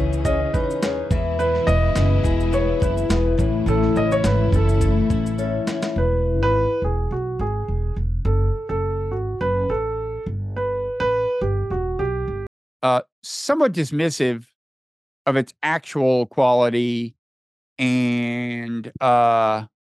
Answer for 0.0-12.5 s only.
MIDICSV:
0, 0, Header, 1, 7, 480
1, 0, Start_track
1, 0, Key_signature, 4, "major"
1, 0, Tempo, 572519
1, 1167, Time_signature, 4, 2, 24, 8
1, 10453, End_track
2, 0, Start_track
2, 0, Title_t, "Upright piano"
2, 0, Program_c, 0, 0
2, 0, Note_on_c, 0, 76, 99
2, 176, Note_off_c, 0, 76, 0
2, 211, Note_on_c, 0, 75, 89
2, 448, Note_on_c, 0, 71, 81
2, 457, Note_off_c, 0, 75, 0
2, 894, Note_off_c, 0, 71, 0
2, 1165, Note_on_c, 0, 71, 100
2, 1398, Note_on_c, 0, 75, 109
2, 1413, Note_off_c, 0, 71, 0
2, 2127, Note_on_c, 0, 73, 91
2, 2142, Note_off_c, 0, 75, 0
2, 2371, Note_on_c, 0, 71, 81
2, 2373, Note_off_c, 0, 73, 0
2, 2813, Note_off_c, 0, 71, 0
2, 3089, Note_on_c, 0, 69, 94
2, 3330, Note_on_c, 0, 75, 97
2, 3333, Note_off_c, 0, 69, 0
2, 3455, Note_on_c, 0, 73, 106
2, 3462, Note_off_c, 0, 75, 0
2, 3566, Note_off_c, 0, 73, 0
2, 3569, Note_on_c, 0, 71, 94
2, 3788, Note_off_c, 0, 71, 0
2, 3821, Note_on_c, 0, 69, 88
2, 4737, Note_off_c, 0, 69, 0
2, 5013, Note_on_c, 0, 71, 91
2, 5375, Note_off_c, 0, 71, 0
2, 5388, Note_on_c, 0, 71, 112
2, 5704, Note_off_c, 0, 71, 0
2, 5738, Note_on_c, 0, 68, 73
2, 5972, Note_on_c, 0, 66, 75
2, 5976, Note_off_c, 0, 68, 0
2, 6211, Note_on_c, 0, 68, 72
2, 6214, Note_off_c, 0, 66, 0
2, 6653, Note_off_c, 0, 68, 0
2, 6919, Note_on_c, 0, 69, 76
2, 7267, Note_off_c, 0, 69, 0
2, 7287, Note_on_c, 0, 69, 89
2, 7642, Note_on_c, 0, 66, 63
2, 7650, Note_off_c, 0, 69, 0
2, 7866, Note_off_c, 0, 66, 0
2, 7887, Note_on_c, 0, 71, 99
2, 8131, Note_on_c, 0, 69, 90
2, 8133, Note_off_c, 0, 71, 0
2, 8575, Note_off_c, 0, 69, 0
2, 8858, Note_on_c, 0, 71, 91
2, 9210, Note_off_c, 0, 71, 0
2, 9223, Note_on_c, 0, 71, 115
2, 9545, Note_off_c, 0, 71, 0
2, 9570, Note_on_c, 0, 67, 71
2, 9816, Note_off_c, 0, 67, 0
2, 9819, Note_on_c, 0, 66, 82
2, 10054, Note_on_c, 0, 67, 86
2, 10061, Note_off_c, 0, 66, 0
2, 10453, Note_off_c, 0, 67, 0
2, 10453, End_track
3, 0, Start_track
3, 0, Title_t, "Nylon-string guitar"
3, 0, Program_c, 1, 24
3, 0, Note_on_c, 1, 52, 78
3, 0, Note_on_c, 1, 63, 60
3, 0, Note_on_c, 1, 68, 61
3, 200, Note_off_c, 1, 68, 0
3, 204, Note_on_c, 1, 68, 69
3, 445, Note_off_c, 1, 63, 0
3, 455, Note_on_c, 1, 63, 61
3, 687, Note_off_c, 1, 68, 0
3, 690, Note_on_c, 1, 68, 68
3, 925, Note_off_c, 1, 52, 0
3, 928, Note_on_c, 1, 52, 66
3, 983, Note_off_c, 1, 63, 0
3, 1166, Note_off_c, 1, 52, 0
3, 1169, Note_on_c, 1, 52, 78
3, 1649, Note_off_c, 1, 68, 0
3, 1652, Note_on_c, 1, 68, 60
3, 1885, Note_on_c, 1, 64, 65
3, 2120, Note_off_c, 1, 68, 0
3, 2131, Note_on_c, 1, 68, 74
3, 2361, Note_off_c, 1, 64, 0
3, 2364, Note_on_c, 1, 64, 61
3, 2591, Note_off_c, 1, 68, 0
3, 2601, Note_on_c, 1, 68, 61
3, 2835, Note_off_c, 1, 52, 0
3, 2838, Note_on_c, 1, 52, 69
3, 2894, Note_off_c, 1, 68, 0
3, 3076, Note_off_c, 1, 52, 0
3, 3079, Note_on_c, 1, 52, 87
3, 3311, Note_off_c, 1, 64, 0
3, 3314, Note_on_c, 1, 61, 61
3, 3559, Note_on_c, 1, 69, 65
3, 3784, Note_off_c, 1, 61, 0
3, 3794, Note_on_c, 1, 61, 57
3, 4026, Note_off_c, 1, 69, 0
3, 4036, Note_on_c, 1, 69, 64
3, 4265, Note_off_c, 1, 61, 0
3, 4275, Note_on_c, 1, 61, 63
3, 4506, Note_off_c, 1, 69, 0
3, 4516, Note_on_c, 1, 69, 68
3, 4749, Note_off_c, 1, 61, 0
3, 4759, Note_on_c, 1, 61, 58
3, 5051, Note_off_c, 1, 69, 0
3, 5052, Note_off_c, 1, 61, 0
3, 5472, Note_off_c, 1, 52, 0
3, 10453, End_track
4, 0, Start_track
4, 0, Title_t, "Twelve-string acoustic guitar"
4, 0, Program_c, 2, 25
4, 0, Note_on_c, 2, 52, 92
4, 0, Note_on_c, 2, 61, 68
4, 0, Note_on_c, 2, 68, 66
4, 202, Note_off_c, 2, 61, 0
4, 212, Note_on_c, 2, 61, 65
4, 456, Note_on_c, 2, 63, 66
4, 684, Note_off_c, 2, 61, 0
4, 694, Note_on_c, 2, 61, 57
4, 927, Note_off_c, 2, 52, 0
4, 931, Note_on_c, 2, 52, 85
4, 983, Note_off_c, 2, 61, 0
4, 984, Note_off_c, 2, 63, 0
4, 1164, Note_off_c, 2, 52, 0
4, 1167, Note_on_c, 2, 52, 82
4, 1402, Note_on_c, 2, 59, 65
4, 1645, Note_on_c, 2, 64, 56
4, 1870, Note_off_c, 2, 68, 0
4, 1874, Note_on_c, 2, 68, 69
4, 2100, Note_off_c, 2, 59, 0
4, 2111, Note_on_c, 2, 59, 73
4, 2343, Note_off_c, 2, 64, 0
4, 2346, Note_on_c, 2, 64, 69
4, 2581, Note_off_c, 2, 59, 0
4, 2591, Note_on_c, 2, 59, 59
4, 2831, Note_on_c, 2, 45, 79
4, 2889, Note_off_c, 2, 59, 0
4, 2890, Note_off_c, 2, 68, 0
4, 3064, Note_off_c, 2, 45, 0
4, 3074, Note_on_c, 2, 45, 84
4, 3322, Note_on_c, 2, 61, 57
4, 3558, Note_off_c, 2, 64, 0
4, 3562, Note_on_c, 2, 64, 55
4, 3797, Note_on_c, 2, 69, 67
4, 4027, Note_off_c, 2, 52, 0
4, 4031, Note_on_c, 2, 57, 62
4, 4271, Note_off_c, 2, 64, 0
4, 4274, Note_on_c, 2, 64, 65
4, 4502, Note_off_c, 2, 61, 0
4, 4512, Note_on_c, 2, 61, 59
4, 4759, Note_off_c, 2, 64, 0
4, 4762, Note_on_c, 2, 64, 60
4, 4996, Note_off_c, 2, 45, 0
4, 5048, Note_off_c, 2, 57, 0
4, 5049, Note_off_c, 2, 61, 0
4, 5051, Note_off_c, 2, 69, 0
4, 5473, Note_off_c, 2, 64, 0
4, 10453, End_track
5, 0, Start_track
5, 0, Title_t, "String section"
5, 0, Program_c, 3, 48
5, 0, Note_on_c, 3, 49, 74
5, 0, Note_on_c, 3, 52, 80
5, 0, Note_on_c, 3, 61, 80
5, 897, Note_off_c, 3, 52, 0
5, 911, Note_off_c, 3, 49, 0
5, 913, Note_off_c, 3, 61, 0
5, 932, Note_on_c, 3, 47, 73
5, 934, Note_on_c, 3, 64, 87
5, 937, Note_on_c, 3, 56, 63
5, 2826, Note_off_c, 3, 47, 0
5, 2827, Note_off_c, 3, 64, 0
5, 2829, Note_off_c, 3, 56, 0
5, 2841, Note_on_c, 3, 64, 75
5, 2844, Note_on_c, 3, 49, 65
5, 2844, Note_on_c, 3, 57, 66
5, 4978, Note_off_c, 3, 64, 0
5, 4979, Note_off_c, 3, 57, 0
5, 4980, Note_off_c, 3, 49, 0
5, 10453, End_track
6, 0, Start_track
6, 0, Title_t, "Upright bass"
6, 0, Program_c, 4, 32
6, 0, Note_on_c, 4, 37, 90
6, 363, Note_off_c, 4, 37, 0
6, 455, Note_on_c, 4, 40, 85
6, 845, Note_off_c, 4, 40, 0
6, 927, Note_on_c, 4, 40, 100
6, 1320, Note_off_c, 4, 40, 0
6, 1403, Note_on_c, 4, 28, 113
6, 1601, Note_off_c, 4, 28, 0
6, 1646, Note_on_c, 4, 30, 106
6, 1842, Note_off_c, 4, 30, 0
6, 1881, Note_on_c, 4, 28, 85
6, 2276, Note_off_c, 4, 28, 0
6, 2364, Note_on_c, 4, 30, 78
6, 2560, Note_off_c, 4, 30, 0
6, 2594, Note_on_c, 4, 28, 84
6, 2794, Note_off_c, 4, 28, 0
6, 2840, Note_on_c, 4, 33, 89
6, 3038, Note_off_c, 4, 33, 0
6, 3069, Note_on_c, 4, 33, 105
6, 3271, Note_off_c, 4, 33, 0
6, 3318, Note_on_c, 4, 33, 89
6, 3517, Note_off_c, 4, 33, 0
6, 3554, Note_on_c, 4, 32, 107
6, 3754, Note_off_c, 4, 32, 0
6, 3792, Note_on_c, 4, 30, 93
6, 4189, Note_off_c, 4, 30, 0
6, 4278, Note_on_c, 4, 33, 84
6, 4673, Note_off_c, 4, 33, 0
6, 4997, Note_on_c, 4, 28, 91
6, 5367, Note_off_c, 4, 28, 0
6, 5367, Note_on_c, 4, 32, 73
6, 5566, Note_off_c, 4, 32, 0
6, 5717, Note_on_c, 4, 28, 73
6, 5915, Note_off_c, 4, 28, 0
6, 5959, Note_on_c, 4, 35, 71
6, 6157, Note_off_c, 4, 35, 0
6, 6198, Note_on_c, 4, 32, 83
6, 6396, Note_off_c, 4, 32, 0
6, 6441, Note_on_c, 4, 28, 74
6, 6638, Note_off_c, 4, 28, 0
6, 6677, Note_on_c, 4, 28, 76
6, 6876, Note_off_c, 4, 28, 0
6, 6915, Note_on_c, 4, 30, 98
6, 7115, Note_off_c, 4, 30, 0
6, 7290, Note_on_c, 4, 30, 82
6, 7644, Note_off_c, 4, 30, 0
6, 7644, Note_on_c, 4, 32, 85
6, 7841, Note_off_c, 4, 32, 0
6, 7886, Note_on_c, 4, 30, 86
6, 8082, Note_off_c, 4, 30, 0
6, 8125, Note_on_c, 4, 33, 72
6, 8519, Note_off_c, 4, 33, 0
6, 8605, Note_on_c, 4, 31, 83
6, 9108, Note_off_c, 4, 31, 0
6, 9222, Note_on_c, 4, 33, 70
6, 9417, Note_off_c, 4, 33, 0
6, 9569, Note_on_c, 4, 31, 89
6, 9765, Note_off_c, 4, 31, 0
6, 9811, Note_on_c, 4, 28, 73
6, 10007, Note_off_c, 4, 28, 0
6, 10052, Note_on_c, 4, 35, 74
6, 10247, Note_off_c, 4, 35, 0
6, 10292, Note_on_c, 4, 31, 71
6, 10453, Note_off_c, 4, 31, 0
6, 10453, End_track
7, 0, Start_track
7, 0, Title_t, "Drums"
7, 107, Note_on_c, 9, 82, 57
7, 191, Note_off_c, 9, 82, 0
7, 209, Note_on_c, 9, 36, 81
7, 209, Note_on_c, 9, 82, 72
7, 293, Note_off_c, 9, 36, 0
7, 293, Note_off_c, 9, 82, 0
7, 452, Note_on_c, 9, 82, 43
7, 453, Note_on_c, 9, 36, 83
7, 536, Note_off_c, 9, 82, 0
7, 537, Note_off_c, 9, 36, 0
7, 591, Note_on_c, 9, 82, 55
7, 674, Note_off_c, 9, 82, 0
7, 691, Note_on_c, 9, 82, 74
7, 692, Note_on_c, 9, 38, 102
7, 775, Note_off_c, 9, 82, 0
7, 776, Note_off_c, 9, 38, 0
7, 928, Note_on_c, 9, 36, 110
7, 928, Note_on_c, 9, 82, 54
7, 1012, Note_off_c, 9, 36, 0
7, 1012, Note_off_c, 9, 82, 0
7, 1169, Note_on_c, 9, 82, 53
7, 1253, Note_off_c, 9, 82, 0
7, 1297, Note_on_c, 9, 38, 36
7, 1381, Note_off_c, 9, 38, 0
7, 1408, Note_on_c, 9, 82, 55
7, 1492, Note_off_c, 9, 82, 0
7, 1639, Note_on_c, 9, 38, 93
7, 1643, Note_on_c, 9, 82, 78
7, 1723, Note_off_c, 9, 38, 0
7, 1727, Note_off_c, 9, 82, 0
7, 1881, Note_on_c, 9, 36, 89
7, 1884, Note_on_c, 9, 82, 47
7, 1965, Note_off_c, 9, 36, 0
7, 1968, Note_off_c, 9, 82, 0
7, 2015, Note_on_c, 9, 82, 49
7, 2098, Note_off_c, 9, 82, 0
7, 2120, Note_on_c, 9, 82, 73
7, 2204, Note_off_c, 9, 82, 0
7, 2364, Note_on_c, 9, 36, 84
7, 2365, Note_on_c, 9, 82, 42
7, 2448, Note_off_c, 9, 36, 0
7, 2449, Note_off_c, 9, 82, 0
7, 2493, Note_on_c, 9, 82, 57
7, 2577, Note_off_c, 9, 82, 0
7, 2600, Note_on_c, 9, 82, 70
7, 2601, Note_on_c, 9, 38, 110
7, 2684, Note_off_c, 9, 82, 0
7, 2685, Note_off_c, 9, 38, 0
7, 2840, Note_on_c, 9, 36, 98
7, 2842, Note_on_c, 9, 82, 48
7, 2924, Note_off_c, 9, 36, 0
7, 2926, Note_off_c, 9, 82, 0
7, 3082, Note_on_c, 9, 82, 53
7, 3166, Note_off_c, 9, 82, 0
7, 3208, Note_on_c, 9, 38, 36
7, 3291, Note_off_c, 9, 38, 0
7, 3319, Note_on_c, 9, 82, 49
7, 3403, Note_off_c, 9, 82, 0
7, 3449, Note_on_c, 9, 82, 57
7, 3533, Note_off_c, 9, 82, 0
7, 3554, Note_on_c, 9, 38, 88
7, 3558, Note_on_c, 9, 82, 83
7, 3638, Note_off_c, 9, 38, 0
7, 3642, Note_off_c, 9, 82, 0
7, 3794, Note_on_c, 9, 36, 92
7, 3800, Note_on_c, 9, 82, 45
7, 3878, Note_off_c, 9, 36, 0
7, 3884, Note_off_c, 9, 82, 0
7, 3930, Note_on_c, 9, 82, 53
7, 4014, Note_off_c, 9, 82, 0
7, 4033, Note_on_c, 9, 36, 83
7, 4033, Note_on_c, 9, 82, 74
7, 4116, Note_off_c, 9, 82, 0
7, 4117, Note_off_c, 9, 36, 0
7, 4277, Note_on_c, 9, 82, 45
7, 4278, Note_on_c, 9, 36, 79
7, 4360, Note_off_c, 9, 82, 0
7, 4362, Note_off_c, 9, 36, 0
7, 4412, Note_on_c, 9, 82, 55
7, 4496, Note_off_c, 9, 82, 0
7, 4514, Note_on_c, 9, 82, 69
7, 4598, Note_off_c, 9, 82, 0
7, 4754, Note_on_c, 9, 82, 53
7, 4756, Note_on_c, 9, 38, 92
7, 4838, Note_off_c, 9, 82, 0
7, 4840, Note_off_c, 9, 38, 0
7, 4880, Note_on_c, 9, 82, 47
7, 4884, Note_on_c, 9, 38, 94
7, 4964, Note_off_c, 9, 82, 0
7, 4968, Note_off_c, 9, 38, 0
7, 10453, End_track
0, 0, End_of_file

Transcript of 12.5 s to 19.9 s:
uh, somewhat dismissive of its actual quality, and uh,